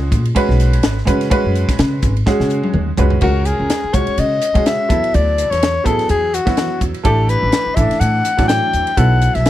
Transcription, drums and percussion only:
0.12 kick, hi-hat pedal, ride
0.25 ride
0.36 kick, ride
0.50 snare
0.60 snare, hi-hat pedal, ride
0.73 ride
0.83 snare, ride
0.98 snare
1.07 kick, hi-hat pedal, ride
1.21 snare, ride
1.31 kick, ride
1.55 hi-hat pedal, ride
1.69 kick, snare, ride
1.79 snare, ride
2.02 kick, hi-hat pedal, ride
2.17 ride
2.27 kick, snare
2.40 snare
2.50 hi-hat pedal
2.63 high tom
2.74 mid tom
2.97 floor tom, hi-hat pedal
3.10 floor tom
3.21 kick, crash
3.45 hi-hat pedal, ride
3.70 snare, hi-hat pedal, ride
3.94 kick, hi-hat pedal, ride
4.07 ride
4.18 hi-hat pedal, ride
4.41 hi-hat pedal, ride
4.55 kick, ride
4.66 snare, hi-hat pedal, ride
4.90 kick, hi-hat pedal, ride
5.04 ride
5.14 hi-hat pedal, ride
5.38 hi-hat pedal, ride
5.52 snare, ride
5.63 snare, hi-hat pedal, ride
5.86 kick, hi-hat pedal, ride
5.99 snare, ride
6.09 hi-hat pedal, ride
6.34 hi-hat pedal, ride
6.47 kick, snare, ride
6.57 snare, hi-hat pedal, ride
6.81 kick, hi-hat pedal, ride
6.94 ride
7.05 kick, hi-hat pedal, ride
7.29 hi-hat pedal, ride
7.52 snare, hi-hat pedal, ride
7.77 kick, hi-hat pedal, ride
7.91 snare, ride
8.01 hi-hat pedal, ride
8.25 hi-hat pedal, ride
8.38 kick, snare, ride
8.49 snare, hi-hat pedal, ride
8.73 hi-hat pedal, ride
8.87 ride
8.97 kick, hi-hat pedal, ride
9.22 hi-hat pedal, ride
9.35 snare, ride
9.45 hi-hat pedal, ride

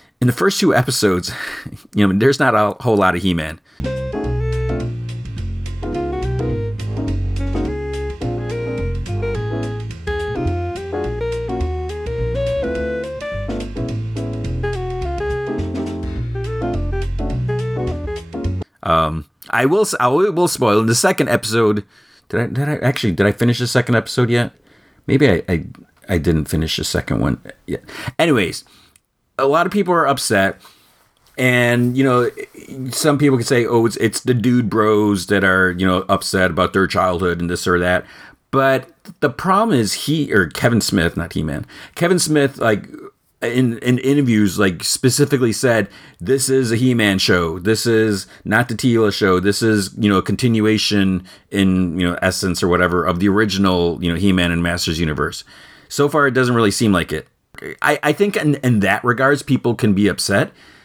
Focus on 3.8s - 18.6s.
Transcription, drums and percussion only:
3.84 snare, ride
3.96 hi-hat pedal
4.12 ride
4.24 ride
4.52 hi-hat pedal, ride
4.69 ride
4.80 ride
5.09 hi-hat pedal, ride
5.25 ride
5.38 ride
5.66 hi-hat pedal, ride
5.83 ride
5.94 ride
6.22 hi-hat pedal, ride
6.39 kick, ride
6.79 hi-hat pedal, ride
6.97 ride
7.08 ride
7.36 hi-hat pedal, ride
7.45 snare
7.53 snare, ride
7.65 ride
7.93 hi-hat pedal, ride
8.10 ride
8.21 ride
8.49 hi-hat pedal, ride
8.77 ride
8.95 ride
9.06 hi-hat pedal, ride
9.34 ride
9.63 hi-hat pedal, ride
9.80 ride
9.91 ride
10.07 kick, ride
10.19 hi-hat pedal
10.35 ride
10.47 ride
10.76 hi-hat pedal, ride
11.04 ride
11.32 hi-hat pedal, ride
11.49 ride
11.60 ride
11.89 hi-hat pedal, ride
12.06 kick, ride
12.34 snare
12.46 hi-hat pedal, ride
12.64 ride
12.75 ride
13.03 hi-hat pedal, ride
13.20 ride
13.49 snare
13.60 hi-hat pedal, ride
13.76 ride
13.88 ride
14.16 hi-hat pedal, ride
14.33 ride
14.44 ride
14.73 hi-hat pedal, ride
14.90 ride
15.02 ride
15.18 kick, ride
15.30 hi-hat pedal
15.46 ride
15.58 snare
15.74 snare
15.85 snare, hi-hat pedal
16.03 kick, crash
16.44 hi-hat pedal, ride
16.62 ride
16.73 ride
17.01 hi-hat pedal, ride
17.18 ride
17.30 ride
17.59 hi-hat pedal, ride
17.87 snare, ride
18.04 kick
18.16 hi-hat pedal, ride
18.32 ride
18.44 ride

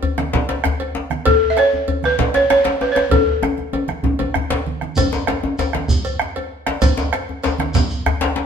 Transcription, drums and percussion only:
0.03 cowbell, djembe bass
0.18 bombo rim, djembe slap, high conga
0.33 bombo rim, bombo low, djembe slap, low conga
0.49 cowbell, djembe slap, high conga
0.64 bombo rim, djembe slap, djembe bass
0.80 cowbell, djembe slap, djembe tone
0.95 djembe slap
1.10 bombo rim, djembe slap, high conga
1.25 bombo low, cowbell, djembe bass, low conga
1.42 djembe slap
1.57 bombo rim, cowbell, djembe slap
1.73 djembe tone
1.88 cowbell, djembe bass
2.03 bombo rim, djembe slap, high conga
2.18 bombo rim, bombo low, djembe slap, low conga
2.34 cowbell, djembe slap
2.50 bombo rim, djembe slap
2.64 cowbell, djembe slap, djembe tone
2.81 djembe slap
2.96 bombo rim, djembe slap
3.11 bombo rim, bombo low, cowbell, djembe slap, high conga, djembe tone, djembe bass, low conga
3.28 bombo rim, high conga
3.43 bombo rim, djembe slap, djembe tone, high conga
3.57 bombo rim, high conga, djembe tone
3.73 bombo rim, cowbell, djembe tone
3.88 bombo rim, djembe slap, high conga
4.03 bombo low, high conga, djembe tone, low conga
4.19 cowbell, djembe tone, low conga
4.34 bombo rim, djembe slap, low conga, djembe bass
4.50 cowbell, djembe slap, djembe tone, low conga
4.67 djembe slap, high conga
4.81 bombo rim, djembe slap, high conga
4.96 bombo low, cowbell, djembe tone, low conga, djembe bass, shekere
5.12 djembe slap, shekere
5.27 bombo rim, cowbell, djembe slap
5.43 djembe tone
5.58 cowbell, djembe slap, djembe bass, shekere
5.73 bombo rim, djembe slap, high conga
5.88 bombo rim, bombo low, low conga, shekere
6.05 cowbell, high conga, shekere
6.19 bombo rim, djembe slap
6.36 cowbell, djembe slap, djembe tone
6.66 bombo rim, djembe slap
6.82 bombo low, cowbell, djembe slap, low conga, djembe bass, shekere
6.97 djembe slap, shekere
7.13 bombo rim, cowbell, djembe slap
7.29 djembe tone
7.43 cowbell, djembe slap, djembe bass, shekere
7.58 bombo rim, djembe slap, high conga
7.74 bombo rim, bombo low, djembe slap, low conga, shekere
7.90 djembe slap, high conga, shekere
8.06 bombo rim, djembe slap, djembe bass
8.21 cowbell, djembe slap, djembe tone
8.36 djembe slap

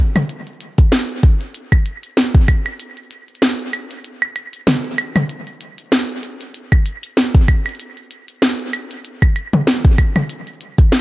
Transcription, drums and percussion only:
0.16 closed hi-hat, high tom, claves
0.29 closed hi-hat
0.47 closed hi-hat
0.61 closed hi-hat
0.78 kick, closed hi-hat
0.92 snare, closed hi-hat
1.09 closed hi-hat
1.23 kick, closed hi-hat
1.41 closed hi-hat
1.55 closed hi-hat
1.72 kick, closed hi-hat, claves
1.86 closed hi-hat
2.03 closed hi-hat
2.17 snare, closed hi-hat
2.35 kick, closed hi-hat
2.48 kick, closed hi-hat, claves
2.66 closed hi-hat, claves
2.80 closed hi-hat
2.97 closed hi-hat
3.11 closed hi-hat
3.28 closed hi-hat
3.35 closed hi-hat
3.42 snare, closed hi-hat
3.51 closed hi-hat
3.59 closed hi-hat
3.73 closed hi-hat, claves
3.91 closed hi-hat
4.05 closed hi-hat
4.22 closed hi-hat, claves
4.36 closed hi-hat, claves
4.53 closed hi-hat
4.67 snare, closed hi-hat, high tom
4.85 closed hi-hat
4.98 closed hi-hat, claves
5.16 closed hi-hat, high tom, claves
5.29 closed hi-hat
5.47 closed hi-hat
5.61 closed hi-hat
5.78 closed hi-hat
5.92 snare, closed hi-hat
6.09 closed hi-hat
6.23 closed hi-hat
6.41 closed hi-hat
6.54 closed hi-hat
6.72 kick, closed hi-hat, claves
6.86 closed hi-hat
7.03 closed hi-hat
7.17 snare, closed hi-hat
7.35 kick, closed hi-hat, cabasa
7.48 kick, closed hi-hat, claves
7.66 closed hi-hat, claves
7.69 closed hi-hat
7.75 closed hi-hat
7.80 closed hi-hat
7.97 closed hi-hat
8.11 closed hi-hat
8.28 closed hi-hat
8.42 snare, closed hi-hat
8.60 closed hi-hat
8.73 closed hi-hat, claves
8.91 closed hi-hat
9.05 closed hi-hat
9.22 kick, closed hi-hat, claves
9.36 closed hi-hat, claves
9.53 closed hi-hat, high tom
9.67 snare, closed hi-hat
9.85 kick, closed hi-hat, cabasa
9.98 kick, closed hi-hat, claves
10.16 closed hi-hat, high tom, claves
10.30 closed hi-hat
10.47 closed hi-hat, cabasa
10.61 closed hi-hat
10.78 kick, closed hi-hat
10.92 snare, closed hi-hat

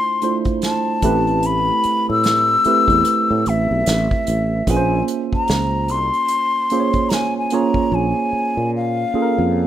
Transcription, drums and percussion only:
0.22 closed hi-hat
0.45 kick, closed hi-hat
0.62 snare, closed hi-hat
1.02 kick, closed hi-hat
1.27 closed hi-hat
1.43 closed hi-hat
1.84 closed hi-hat
2.24 snare, closed hi-hat
2.64 closed hi-hat
2.88 kick, closed hi-hat
3.05 closed hi-hat
3.46 closed hi-hat
3.86 snare, closed hi-hat
4.11 kick
4.27 closed hi-hat
4.67 kick, closed hi-hat
5.08 closed hi-hat
5.33 kick
5.48 snare, closed hi-hat
5.88 closed hi-hat
6.13 closed hi-hat
6.28 closed hi-hat
6.70 closed hi-hat
6.93 kick, closed hi-hat
7.10 snare, closed hi-hat
7.50 closed hi-hat
7.74 kick

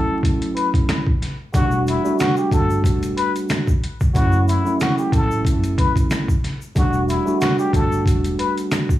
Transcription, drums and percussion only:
0.23 kick, closed hi-hat
0.42 closed hi-hat
0.57 closed hi-hat
0.74 kick, closed hi-hat
0.89 snare, closed hi-hat
1.06 kick
1.22 snare, closed hi-hat
1.54 kick, closed hi-hat, shaker
1.71 shaker
1.87 closed hi-hat, shaker
2.05 shaker
2.19 snare, closed hi-hat, shaker
2.37 shaker
2.51 kick, closed hi-hat, shaker
2.70 shaker
2.84 kick, closed hi-hat, shaker
3.03 closed hi-hat, shaker
3.18 closed hi-hat
3.36 closed hi-hat, shaker
3.49 snare, closed hi-hat, shaker
3.67 kick, shaker
3.84 closed hi-hat
4.00 kick, shaker
4.15 kick, closed hi-hat, shaker
4.32 shaker
4.48 closed hi-hat, shaker
4.66 shaker
4.80 snare, closed hi-hat, shaker
4.98 shaker
5.12 kick, closed hi-hat, shaker
5.31 shaker
5.45 kick, closed hi-hat, shaker
5.64 closed hi-hat, shaker
5.78 kick, closed hi-hat
5.96 kick, closed hi-hat, shaker
6.10 snare, closed hi-hat, shaker
6.28 kick, shaker
6.44 snare, closed hi-hat
6.62 shaker
6.76 kick, closed hi-hat, shaker
6.93 shaker
7.09 closed hi-hat, shaker
7.27 shaker
7.41 snare, closed hi-hat, shaker
7.59 shaker
7.73 kick, closed hi-hat, shaker
7.92 shaker
8.06 kick, closed hi-hat, shaker
8.24 closed hi-hat, shaker
8.39 closed hi-hat
8.57 closed hi-hat, shaker
8.71 snare, closed hi-hat, shaker
8.89 kick, shaker

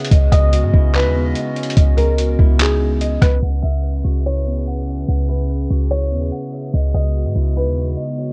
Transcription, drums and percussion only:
0.05 closed hi-hat
0.12 kick, closed hi-hat
0.32 kick, closed hi-hat
0.53 closed hi-hat
0.74 kick
0.94 clap, closed hi-hat
1.35 closed hi-hat
1.56 closed hi-hat
1.63 closed hi-hat
1.70 closed hi-hat
1.77 kick, closed hi-hat
1.98 closed hi-hat
2.18 closed hi-hat
2.39 kick
2.60 clap, closed hi-hat
3.01 closed hi-hat
3.22 kick, cross-stick, closed hi-hat

